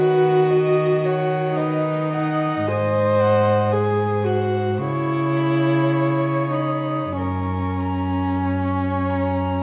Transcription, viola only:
Already playing: F#4
1.56 D#4
2.68 C5
3.73 G#4
4.24 F#4
4.81 E4
6.51 D#4
7.13 C#4

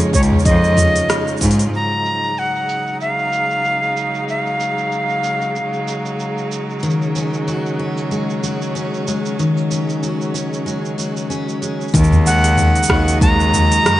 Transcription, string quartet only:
Already playing: C#3 F3 G#3 C#4
1.73 C#3 F#3 G#3 D#4
6.83 C#4
11.95 C#3 F#3 G#3 D#5

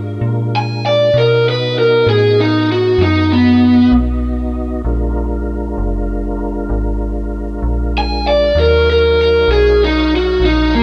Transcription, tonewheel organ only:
Already playing: G#3 D4 F4 A#4
1.14 B3 D#4 F#4 D#5
4.86 G#3 D4 F4 A#4
8.56 F#3 D#4 C#5 F5

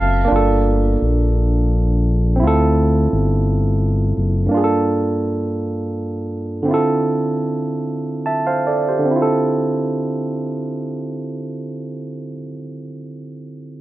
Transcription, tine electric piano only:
Already playing: C4 F4 A4 E5 F5 A5
0.25 A#3 D4
0.32 F4 A4
2.36 C4 E4
2.43 F4
2.47 A4
4.46 G2 A#3
4.51 D4 F4
4.57 G#4
4.64 A4
6.63 D3 C4
6.68 E4 F4
6.74 A4
8.26 E5 A5
8.47 C5 F5
8.67 A4 D5
8.88 G4 C5
8.99 D3
9.05 C4
9.11 E4
9.16 F4
9.22 A4

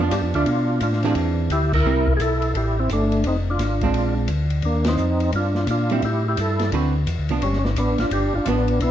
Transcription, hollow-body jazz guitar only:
0.00 F3 B3 D4
0.34 F3 A3 D4
1.04 E3 C4 D4 G#4
1.86 G3 C4 E4
3.83 G#3 C4 D4
5.91 G3 C4 E4
6.73 D3 C4 F#4 B4
7.31 F3 B3 D4
8.47 F3 B3 D4

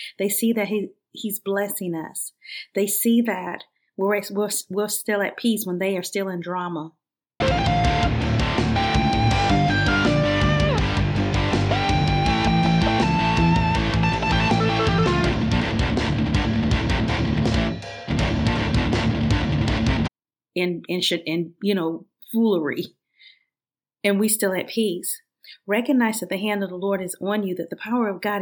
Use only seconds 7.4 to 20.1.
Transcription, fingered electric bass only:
7.48 A1
7.66 A1
7.84 D1
8.03 D1
8.20 D1
8.39 D1
8.58 D1
8.94 C#2
9.13 D1
9.30 G1
9.49 G2
9.68 G1
9.86 G2
10.05 A#1
10.23 G1
10.41 D2
10.59 D2
10.78 G1
10.97 G1
11.14 G1
11.34 G1
11.52 G1
11.89 F1
12.07 G1
12.25 A1
12.45 A2
12.63 A1
12.82 A2
13.01 C#2
13.20 A1
13.37 E2
13.56 E2
13.75 A1
13.94 A1
14.12 A1
14.31 A1
14.50 A1
14.86 G1
15.05 C#2
15.24 D1
15.34 D1
15.43 D1
15.52 A#1
15.62 D1
15.72 D1
15.79 E1
15.90 D1
15.98 D1
16.07 D1
16.16 D1
16.26 D1
16.34 G1
16.44 D1
16.54 D1
16.62 D1
16.71 D1
16.80 D1
16.89 F1
16.99 D1
17.08 D1
17.18 D1
17.27 D1
17.36 D1
17.45 D1
17.54 A1
18.10 D1
18.19 D1
18.28 D1
18.37 D1
18.47 A#1
18.56 D1
18.65 D1
18.74 E1
18.84 D1
18.94 D1
19.03 D1
19.13 D1
19.22 D1
19.30 G1
19.40 D1
19.49 D1
19.58 D1
19.68 D1
19.77 D1
19.86 F1
19.95 D1
20.05 D1

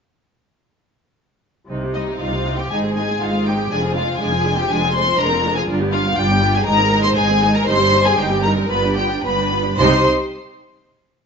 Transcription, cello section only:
1.70 C3
2.21 C3
2.71 G#2
3.21 G#2
3.71 F2
4.21 F2
4.70 F2
5.20 F2
5.68 G2
6.17 G2
6.66 G#2
7.16 G#2
7.67 G2
8.18 G2
8.69 G2
9.22 G2
9.77 C3

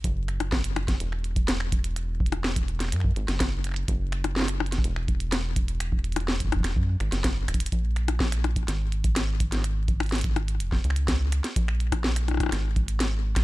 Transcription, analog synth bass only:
0.04 F#1
1.00 E1
2.92 F#2
3.16 G#1
3.28 F#1
3.88 F#1
4.84 E1
6.76 F#2
7.00 G#1
7.12 F#1
7.48 E1
7.72 A#1
8.68 G#1
10.60 F1
10.84 C#2
11.56 A#1
12.52 G#1

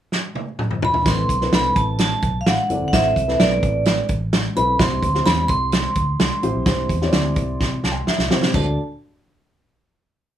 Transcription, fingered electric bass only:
1.06 A1
1.29 B1
1.52 C2
1.76 A1
2.22 B1
2.46 A1
2.70 F#1
2.82 G1
2.93 A1
3.16 C2
3.40 B1
3.63 A1
4.10 A1
4.57 B1
4.79 C2
5.02 D2
5.27 E2
5.49 C2
5.96 D2
6.19 C2
6.43 A1
6.55 B1
6.66 C2
6.89 E2
7.13 D2
7.36 C2
7.60 C3
7.83 C2
8.18 C2
8.30 C3
8.54 D2

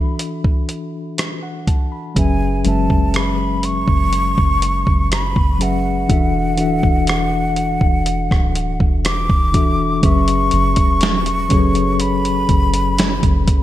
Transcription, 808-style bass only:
2.16 F#1
2.66 F#1
2.90 F#1
3.88 F#1
4.38 F#1
4.87 F#1
5.36 F#1
6.10 E1
6.59 D1
6.83 E1
7.81 E1
8.31 D1
8.81 E1
9.30 E1
10.03 F#1
10.53 F#1
10.77 E1
11.52 F#1
12.49 F#1
13.23 F#1

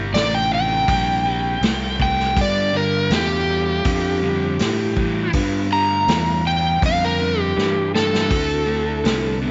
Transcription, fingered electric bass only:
Already playing: G1
0.13 A1
0.88 A#1
1.61 C2
2.36 G2
3.10 E2
3.85 F2
4.61 A2
5.34 G2
6.07 E2
6.82 F2
7.57 G2
8.31 D2
9.04 C2

